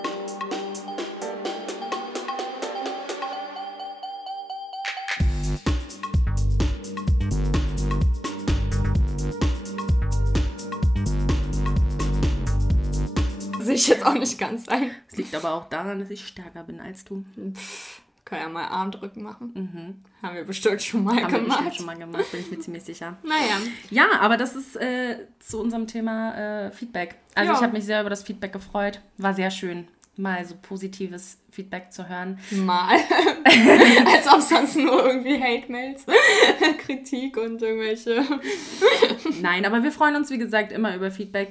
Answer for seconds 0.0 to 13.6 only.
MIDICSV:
0, 0, Header, 1, 8, 480
1, 0, Start_track
1, 0, Key_signature, -2, "minor"
1, 0, Tempo, 468750
1, 1486, Time_signature, 4, 2, 24, 8
1, 13923, End_track
2, 0, Start_track
2, 0, Title_t, "Synth bell"
2, 0, Program_c, 0, 98
2, 526, Note_on_c, 0, 79, 88
2, 693, Note_off_c, 0, 79, 0
2, 899, Note_on_c, 0, 79, 86
2, 1049, Note_off_c, 0, 79, 0
2, 1485, Note_on_c, 0, 79, 89
2, 1653, Note_off_c, 0, 79, 0
2, 1859, Note_on_c, 0, 79, 94
2, 1949, Note_off_c, 0, 79, 0
2, 1965, Note_on_c, 0, 79, 88
2, 2133, Note_off_c, 0, 79, 0
2, 2338, Note_on_c, 0, 79, 86
2, 2428, Note_off_c, 0, 79, 0
2, 2444, Note_on_c, 0, 79, 92
2, 2612, Note_off_c, 0, 79, 0
2, 2818, Note_on_c, 0, 79, 93
2, 2908, Note_off_c, 0, 79, 0
2, 2926, Note_on_c, 0, 79, 91
2, 3093, Note_off_c, 0, 79, 0
2, 3300, Note_on_c, 0, 79, 93
2, 3390, Note_off_c, 0, 79, 0
2, 3406, Note_on_c, 0, 79, 94
2, 3573, Note_off_c, 0, 79, 0
2, 3646, Note_on_c, 0, 79, 94
2, 3813, Note_off_c, 0, 79, 0
2, 3886, Note_on_c, 0, 79, 91
2, 4053, Note_off_c, 0, 79, 0
2, 4125, Note_on_c, 0, 79, 95
2, 4293, Note_off_c, 0, 79, 0
2, 4366, Note_on_c, 0, 79, 93
2, 4533, Note_off_c, 0, 79, 0
2, 4604, Note_on_c, 0, 79, 91
2, 4772, Note_off_c, 0, 79, 0
2, 4843, Note_on_c, 0, 79, 102
2, 5012, Note_off_c, 0, 79, 0
2, 5087, Note_on_c, 0, 79, 95
2, 5253, Note_off_c, 0, 79, 0
2, 13923, End_track
3, 0, Start_track
3, 0, Title_t, "Grand piano"
3, 0, Program_c, 1, 0
3, 1245, Note_on_c, 1, 58, 91
3, 1245, Note_on_c, 1, 69, 84
3, 1246, Note_on_c, 1, 67, 85
3, 1246, Note_on_c, 1, 74, 106
3, 1331, Note_off_c, 1, 58, 0
3, 1331, Note_off_c, 1, 67, 0
3, 1331, Note_off_c, 1, 69, 0
3, 1331, Note_off_c, 1, 74, 0
3, 2685, Note_on_c, 1, 58, 86
3, 2685, Note_on_c, 1, 67, 76
3, 2685, Note_on_c, 1, 69, 82
3, 2685, Note_on_c, 1, 74, 94
3, 2771, Note_off_c, 1, 58, 0
3, 2771, Note_off_c, 1, 67, 0
3, 2771, Note_off_c, 1, 69, 0
3, 2771, Note_off_c, 1, 74, 0
3, 13923, End_track
4, 0, Start_track
4, 0, Title_t, "Ambient pad"
4, 0, Program_c, 2, 92
4, 0, Note_on_c, 2, 55, 78
4, 0, Note_on_c, 2, 62, 71
4, 0, Note_on_c, 2, 67, 71
4, 0, Note_on_c, 2, 70, 83
4, 3364, Note_off_c, 2, 55, 0
4, 3364, Note_off_c, 2, 62, 0
4, 3364, Note_off_c, 2, 67, 0
4, 3364, Note_off_c, 2, 70, 0
4, 5325, Note_on_c, 2, 69, 77
4, 5325, Note_on_c, 2, 70, 89
4, 5326, Note_on_c, 2, 55, 77
4, 5326, Note_on_c, 2, 62, 75
4, 12991, Note_off_c, 2, 70, 0
4, 13006, Note_on_c, 2, 74, 94
4, 13923, Note_off_c, 2, 55, 0
4, 13923, Note_off_c, 2, 62, 0
4, 13923, Note_off_c, 2, 69, 0
4, 13923, Note_off_c, 2, 74, 0
4, 13923, End_track
5, 0, Start_track
5, 0, Title_t, "FM bass"
5, 0, Program_c, 3, 39
5, 6418, Note_on_c, 3, 31, 96
5, 6877, Note_off_c, 3, 31, 0
5, 7378, Note_on_c, 3, 43, 98
5, 7468, Note_off_c, 3, 43, 0
5, 8687, Note_on_c, 3, 31, 96
5, 8909, Note_off_c, 3, 31, 0
5, 8925, Note_on_c, 3, 31, 97
5, 9037, Note_off_c, 3, 31, 0
5, 9058, Note_on_c, 3, 31, 97
5, 9148, Note_off_c, 3, 31, 0
5, 10258, Note_on_c, 3, 31, 99
5, 10717, Note_off_c, 3, 31, 0
5, 11219, Note_on_c, 3, 43, 97
5, 11309, Note_off_c, 3, 43, 0
5, 12766, Note_on_c, 3, 31, 93
5, 12989, Note_off_c, 3, 31, 0
5, 13923, End_track
6, 0, Start_track
6, 0, Title_t, "Wobble bass"
6, 0, Program_c, 4, 39
6, 5327, Note_on_c, 4, 31, 96
6, 5678, Note_off_c, 4, 31, 0
6, 7486, Note_on_c, 4, 31, 98
6, 7949, Note_off_c, 4, 31, 0
6, 7965, Note_on_c, 4, 31, 100
6, 8188, Note_off_c, 4, 31, 0
6, 9167, Note_on_c, 4, 31, 94
6, 9518, Note_off_c, 4, 31, 0
6, 11326, Note_on_c, 4, 31, 93
6, 11789, Note_off_c, 4, 31, 0
6, 11806, Note_on_c, 4, 31, 98
6, 12029, Note_off_c, 4, 31, 0
6, 12047, Note_on_c, 4, 31, 94
6, 12269, Note_off_c, 4, 31, 0
6, 12286, Note_on_c, 4, 31, 94
6, 12749, Note_off_c, 4, 31, 0
6, 13007, Note_on_c, 4, 31, 98
6, 13358, Note_off_c, 4, 31, 0
6, 13923, End_track
7, 0, Start_track
7, 0, Title_t, "Riser"
7, 0, Program_c, 5, 103
7, 0, Note_on_c, 5, 60, 74
7, 3406, Note_off_c, 5, 60, 0
7, 13923, End_track
8, 0, Start_track
8, 0, Title_t, "Drums"
8, 45, Note_on_c, 9, 38, 65
8, 45, Note_on_c, 9, 76, 80
8, 148, Note_off_c, 9, 38, 0
8, 148, Note_off_c, 9, 76, 0
8, 285, Note_on_c, 9, 46, 89
8, 387, Note_off_c, 9, 46, 0
8, 418, Note_on_c, 9, 76, 74
8, 520, Note_off_c, 9, 76, 0
8, 525, Note_on_c, 9, 38, 67
8, 627, Note_off_c, 9, 38, 0
8, 765, Note_on_c, 9, 46, 102
8, 867, Note_off_c, 9, 46, 0
8, 1005, Note_on_c, 9, 38, 69
8, 1107, Note_off_c, 9, 38, 0
8, 1245, Note_on_c, 9, 46, 86
8, 1347, Note_off_c, 9, 46, 0
8, 1485, Note_on_c, 9, 38, 74
8, 1588, Note_off_c, 9, 38, 0
8, 1725, Note_on_c, 9, 38, 75
8, 1725, Note_on_c, 9, 46, 101
8, 1828, Note_off_c, 9, 38, 0
8, 1828, Note_off_c, 9, 46, 0
8, 1965, Note_on_c, 9, 38, 81
8, 1965, Note_on_c, 9, 76, 87
8, 2068, Note_off_c, 9, 38, 0
8, 2068, Note_off_c, 9, 76, 0
8, 2205, Note_on_c, 9, 38, 88
8, 2205, Note_on_c, 9, 46, 91
8, 2307, Note_off_c, 9, 38, 0
8, 2307, Note_off_c, 9, 46, 0
8, 2338, Note_on_c, 9, 76, 78
8, 2440, Note_off_c, 9, 76, 0
8, 2445, Note_on_c, 9, 38, 82
8, 2548, Note_off_c, 9, 38, 0
8, 2685, Note_on_c, 9, 38, 84
8, 2685, Note_on_c, 9, 46, 99
8, 2787, Note_off_c, 9, 38, 0
8, 2787, Note_off_c, 9, 46, 0
8, 2925, Note_on_c, 9, 38, 89
8, 3028, Note_off_c, 9, 38, 0
8, 3165, Note_on_c, 9, 38, 88
8, 3165, Note_on_c, 9, 46, 92
8, 3268, Note_off_c, 9, 38, 0
8, 3268, Note_off_c, 9, 46, 0
8, 3298, Note_on_c, 9, 76, 67
8, 3400, Note_off_c, 9, 76, 0
8, 4979, Note_on_c, 9, 39, 73
8, 5081, Note_off_c, 9, 39, 0
8, 5219, Note_on_c, 9, 39, 99
8, 5321, Note_off_c, 9, 39, 0
8, 5326, Note_on_c, 9, 36, 120
8, 5326, Note_on_c, 9, 49, 107
8, 5328, Note_on_c, 9, 82, 51
8, 5428, Note_off_c, 9, 49, 0
8, 5429, Note_off_c, 9, 36, 0
8, 5431, Note_off_c, 9, 82, 0
8, 5462, Note_on_c, 9, 82, 34
8, 5565, Note_off_c, 9, 82, 0
8, 5566, Note_on_c, 9, 46, 108
8, 5569, Note_on_c, 9, 82, 85
8, 5668, Note_off_c, 9, 46, 0
8, 5672, Note_off_c, 9, 82, 0
8, 5691, Note_on_c, 9, 82, 38
8, 5794, Note_off_c, 9, 82, 0
8, 5800, Note_on_c, 9, 38, 127
8, 5806, Note_on_c, 9, 36, 107
8, 5806, Note_on_c, 9, 76, 85
8, 5809, Note_on_c, 9, 82, 53
8, 5903, Note_off_c, 9, 38, 0
8, 5908, Note_off_c, 9, 76, 0
8, 5909, Note_off_c, 9, 36, 0
8, 5912, Note_off_c, 9, 82, 0
8, 5942, Note_on_c, 9, 82, 34
8, 6039, Note_off_c, 9, 82, 0
8, 6039, Note_on_c, 9, 82, 92
8, 6046, Note_on_c, 9, 46, 100
8, 6141, Note_off_c, 9, 82, 0
8, 6148, Note_off_c, 9, 46, 0
8, 6176, Note_on_c, 9, 82, 43
8, 6178, Note_on_c, 9, 76, 81
8, 6278, Note_off_c, 9, 82, 0
8, 6280, Note_off_c, 9, 76, 0
8, 6286, Note_on_c, 9, 36, 115
8, 6287, Note_on_c, 9, 82, 58
8, 6389, Note_off_c, 9, 36, 0
8, 6390, Note_off_c, 9, 82, 0
8, 6525, Note_on_c, 9, 46, 107
8, 6530, Note_on_c, 9, 82, 96
8, 6627, Note_off_c, 9, 46, 0
8, 6632, Note_off_c, 9, 82, 0
8, 6658, Note_on_c, 9, 82, 39
8, 6760, Note_on_c, 9, 38, 123
8, 6761, Note_off_c, 9, 82, 0
8, 6763, Note_on_c, 9, 82, 50
8, 6767, Note_on_c, 9, 36, 101
8, 6862, Note_off_c, 9, 38, 0
8, 6865, Note_off_c, 9, 82, 0
8, 6869, Note_off_c, 9, 36, 0
8, 7005, Note_on_c, 9, 46, 92
8, 7008, Note_on_c, 9, 82, 96
8, 7108, Note_off_c, 9, 46, 0
8, 7110, Note_off_c, 9, 82, 0
8, 7138, Note_on_c, 9, 76, 64
8, 7139, Note_on_c, 9, 82, 37
8, 7241, Note_off_c, 9, 76, 0
8, 7242, Note_off_c, 9, 82, 0
8, 7242, Note_on_c, 9, 82, 58
8, 7246, Note_on_c, 9, 36, 126
8, 7345, Note_off_c, 9, 82, 0
8, 7349, Note_off_c, 9, 36, 0
8, 7378, Note_on_c, 9, 82, 37
8, 7480, Note_off_c, 9, 82, 0
8, 7485, Note_on_c, 9, 46, 112
8, 7489, Note_on_c, 9, 82, 88
8, 7587, Note_off_c, 9, 46, 0
8, 7591, Note_off_c, 9, 82, 0
8, 7624, Note_on_c, 9, 82, 41
8, 7718, Note_off_c, 9, 82, 0
8, 7718, Note_on_c, 9, 82, 58
8, 7720, Note_on_c, 9, 38, 127
8, 7725, Note_on_c, 9, 76, 84
8, 7726, Note_on_c, 9, 36, 110
8, 7820, Note_off_c, 9, 82, 0
8, 7822, Note_off_c, 9, 38, 0
8, 7828, Note_off_c, 9, 76, 0
8, 7829, Note_off_c, 9, 36, 0
8, 7865, Note_on_c, 9, 82, 37
8, 7963, Note_off_c, 9, 82, 0
8, 7963, Note_on_c, 9, 82, 106
8, 7966, Note_on_c, 9, 46, 102
8, 8065, Note_off_c, 9, 82, 0
8, 8068, Note_off_c, 9, 46, 0
8, 8095, Note_on_c, 9, 82, 41
8, 8099, Note_on_c, 9, 76, 78
8, 8198, Note_off_c, 9, 82, 0
8, 8201, Note_off_c, 9, 76, 0
8, 8202, Note_on_c, 9, 82, 52
8, 8207, Note_on_c, 9, 36, 123
8, 8305, Note_off_c, 9, 82, 0
8, 8309, Note_off_c, 9, 36, 0
8, 8335, Note_on_c, 9, 82, 42
8, 8438, Note_off_c, 9, 82, 0
8, 8440, Note_on_c, 9, 38, 65
8, 8445, Note_on_c, 9, 46, 105
8, 8445, Note_on_c, 9, 76, 61
8, 8447, Note_on_c, 9, 82, 93
8, 8542, Note_off_c, 9, 38, 0
8, 8548, Note_off_c, 9, 46, 0
8, 8548, Note_off_c, 9, 76, 0
8, 8549, Note_off_c, 9, 82, 0
8, 8590, Note_on_c, 9, 82, 44
8, 8680, Note_on_c, 9, 38, 125
8, 8686, Note_on_c, 9, 36, 112
8, 8689, Note_off_c, 9, 82, 0
8, 8689, Note_on_c, 9, 82, 58
8, 8782, Note_off_c, 9, 38, 0
8, 8789, Note_off_c, 9, 36, 0
8, 8791, Note_off_c, 9, 82, 0
8, 8926, Note_on_c, 9, 46, 94
8, 8931, Note_on_c, 9, 82, 109
8, 9028, Note_off_c, 9, 46, 0
8, 9033, Note_off_c, 9, 82, 0
8, 9057, Note_on_c, 9, 82, 44
8, 9160, Note_off_c, 9, 82, 0
8, 9165, Note_on_c, 9, 82, 50
8, 9167, Note_on_c, 9, 36, 127
8, 9268, Note_off_c, 9, 82, 0
8, 9269, Note_off_c, 9, 36, 0
8, 9294, Note_on_c, 9, 82, 40
8, 9397, Note_off_c, 9, 82, 0
8, 9405, Note_on_c, 9, 46, 114
8, 9408, Note_on_c, 9, 82, 90
8, 9507, Note_off_c, 9, 46, 0
8, 9510, Note_off_c, 9, 82, 0
8, 9536, Note_on_c, 9, 82, 44
8, 9638, Note_off_c, 9, 82, 0
8, 9640, Note_on_c, 9, 38, 127
8, 9646, Note_on_c, 9, 36, 117
8, 9646, Note_on_c, 9, 76, 80
8, 9648, Note_on_c, 9, 82, 57
8, 9743, Note_off_c, 9, 38, 0
8, 9748, Note_off_c, 9, 76, 0
8, 9749, Note_off_c, 9, 36, 0
8, 9751, Note_off_c, 9, 82, 0
8, 9778, Note_on_c, 9, 82, 36
8, 9880, Note_off_c, 9, 82, 0
8, 9886, Note_on_c, 9, 46, 106
8, 9888, Note_on_c, 9, 82, 90
8, 9988, Note_off_c, 9, 46, 0
8, 9991, Note_off_c, 9, 82, 0
8, 10018, Note_on_c, 9, 76, 76
8, 10024, Note_on_c, 9, 82, 40
8, 10120, Note_off_c, 9, 82, 0
8, 10120, Note_on_c, 9, 82, 61
8, 10121, Note_off_c, 9, 76, 0
8, 10127, Note_on_c, 9, 36, 126
8, 10222, Note_off_c, 9, 82, 0
8, 10229, Note_off_c, 9, 36, 0
8, 10360, Note_on_c, 9, 82, 106
8, 10366, Note_on_c, 9, 46, 114
8, 10462, Note_off_c, 9, 82, 0
8, 10468, Note_off_c, 9, 46, 0
8, 10503, Note_on_c, 9, 82, 44
8, 10600, Note_off_c, 9, 82, 0
8, 10600, Note_on_c, 9, 38, 123
8, 10600, Note_on_c, 9, 82, 51
8, 10606, Note_on_c, 9, 36, 109
8, 10702, Note_off_c, 9, 82, 0
8, 10703, Note_off_c, 9, 38, 0
8, 10709, Note_off_c, 9, 36, 0
8, 10839, Note_on_c, 9, 82, 96
8, 10846, Note_on_c, 9, 46, 101
8, 10942, Note_off_c, 9, 82, 0
8, 10948, Note_off_c, 9, 46, 0
8, 10976, Note_on_c, 9, 82, 41
8, 10979, Note_on_c, 9, 76, 62
8, 11079, Note_off_c, 9, 82, 0
8, 11081, Note_off_c, 9, 76, 0
8, 11086, Note_on_c, 9, 36, 124
8, 11090, Note_on_c, 9, 82, 58
8, 11189, Note_off_c, 9, 36, 0
8, 11192, Note_off_c, 9, 82, 0
8, 11223, Note_on_c, 9, 82, 41
8, 11325, Note_off_c, 9, 82, 0
8, 11326, Note_on_c, 9, 46, 110
8, 11328, Note_on_c, 9, 82, 107
8, 11428, Note_off_c, 9, 46, 0
8, 11431, Note_off_c, 9, 82, 0
8, 11463, Note_on_c, 9, 82, 44
8, 11561, Note_on_c, 9, 38, 126
8, 11566, Note_off_c, 9, 82, 0
8, 11566, Note_on_c, 9, 36, 115
8, 11566, Note_on_c, 9, 76, 78
8, 11569, Note_on_c, 9, 82, 54
8, 11663, Note_off_c, 9, 38, 0
8, 11669, Note_off_c, 9, 36, 0
8, 11669, Note_off_c, 9, 76, 0
8, 11671, Note_off_c, 9, 82, 0
8, 11703, Note_on_c, 9, 82, 34
8, 11805, Note_off_c, 9, 82, 0
8, 11806, Note_on_c, 9, 46, 98
8, 11808, Note_on_c, 9, 82, 98
8, 11908, Note_off_c, 9, 46, 0
8, 11911, Note_off_c, 9, 82, 0
8, 11939, Note_on_c, 9, 76, 73
8, 11946, Note_on_c, 9, 82, 45
8, 12042, Note_off_c, 9, 76, 0
8, 12047, Note_on_c, 9, 36, 124
8, 12048, Note_off_c, 9, 82, 0
8, 12050, Note_on_c, 9, 82, 56
8, 12149, Note_off_c, 9, 36, 0
8, 12153, Note_off_c, 9, 82, 0
8, 12186, Note_on_c, 9, 82, 42
8, 12281, Note_on_c, 9, 38, 60
8, 12287, Note_on_c, 9, 46, 110
8, 12287, Note_on_c, 9, 76, 57
8, 12288, Note_off_c, 9, 82, 0
8, 12297, Note_on_c, 9, 82, 98
8, 12383, Note_off_c, 9, 38, 0
8, 12389, Note_off_c, 9, 46, 0
8, 12389, Note_off_c, 9, 76, 0
8, 12399, Note_off_c, 9, 82, 0
8, 12424, Note_on_c, 9, 82, 44
8, 12521, Note_on_c, 9, 38, 111
8, 12526, Note_off_c, 9, 82, 0
8, 12526, Note_on_c, 9, 36, 113
8, 12528, Note_on_c, 9, 82, 55
8, 12623, Note_off_c, 9, 38, 0
8, 12629, Note_off_c, 9, 36, 0
8, 12630, Note_off_c, 9, 82, 0
8, 12766, Note_on_c, 9, 46, 95
8, 12766, Note_on_c, 9, 82, 89
8, 12869, Note_off_c, 9, 46, 0
8, 12869, Note_off_c, 9, 82, 0
8, 12903, Note_on_c, 9, 82, 44
8, 13005, Note_off_c, 9, 82, 0
8, 13007, Note_on_c, 9, 36, 122
8, 13008, Note_on_c, 9, 82, 51
8, 13109, Note_off_c, 9, 36, 0
8, 13110, Note_off_c, 9, 82, 0
8, 13145, Note_on_c, 9, 82, 37
8, 13240, Note_off_c, 9, 82, 0
8, 13240, Note_on_c, 9, 82, 88
8, 13246, Note_on_c, 9, 46, 109
8, 13342, Note_off_c, 9, 82, 0
8, 13349, Note_off_c, 9, 46, 0
8, 13377, Note_on_c, 9, 82, 40
8, 13479, Note_off_c, 9, 82, 0
8, 13480, Note_on_c, 9, 38, 118
8, 13485, Note_on_c, 9, 82, 57
8, 13486, Note_on_c, 9, 76, 80
8, 13487, Note_on_c, 9, 36, 105
8, 13583, Note_off_c, 9, 38, 0
8, 13587, Note_off_c, 9, 82, 0
8, 13588, Note_off_c, 9, 76, 0
8, 13589, Note_off_c, 9, 36, 0
8, 13616, Note_on_c, 9, 82, 38
8, 13718, Note_off_c, 9, 82, 0
8, 13726, Note_on_c, 9, 46, 99
8, 13726, Note_on_c, 9, 82, 101
8, 13828, Note_off_c, 9, 46, 0
8, 13828, Note_off_c, 9, 82, 0
8, 13856, Note_on_c, 9, 82, 40
8, 13859, Note_on_c, 9, 76, 75
8, 13923, Note_off_c, 9, 76, 0
8, 13923, Note_off_c, 9, 82, 0
8, 13923, End_track
0, 0, End_of_file